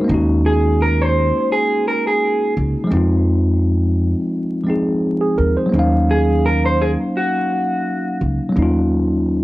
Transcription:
Already playing: A#4
0.01 G#3 A#3
0.08 D#2 C#4 D#4
0.14 F#4
0.46 G#4
0.82 A#4
1.02 C5
1.52 G#4
1.88 A#4
2.07 G#4
2.57 C#2
2.84 F3 G#3
2.91 F2 C4 D#4
2.97 F4
4.64 F3 G#3 C4
4.69 D#4 G#4
5.21 G#4
5.38 D#2 A#4
5.57 C5
5.66 F#3 A#3
5.72 D#2 C#4 D#4
5.79 F5
6.11 G#4
6.46 A#4
6.65 C5
6.81 G#4
7.17 F#4
8.21 C#2
8.49 F#3 A#3
8.56 D#2 C#4 D#4
8.62 F4

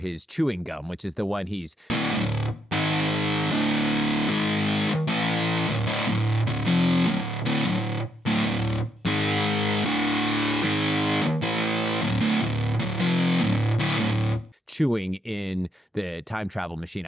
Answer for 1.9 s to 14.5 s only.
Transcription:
1.93 D2 A2
2.13 D2 A2
2.72 G#2 D#3 G#3
3.51 D2 A2 D3
4.29 G#2 D#3 G#3
4.89 muted distorted electric guitar stroke
5.07 A2 E3 A3
5.67 D2 A2
5.87 D2 A2
6.07 D2 A2
6.47 D2 A2
6.67 F2 C3 F3
7.06 D2 A2
7.45 D2 A2
7.66 D2 A2
8.26 D2 A2
8.45 D2 A2
9.05 G#2 D#3 G#3
9.84 D2 A2 D3
10.63 G#2 D#3 G#3
11.23 muted distorted electric guitar stroke
11.42 A2 E3 A3
12.02 D2 A2
12.21 D2 A2
12.42 D2 A2
12.80 D2 A2
13.00 F2 C3 F3
13.41 D2 A2
13.79 D2 A2
13.99 D2 A2

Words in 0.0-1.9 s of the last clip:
his chewing gum, which is the one he's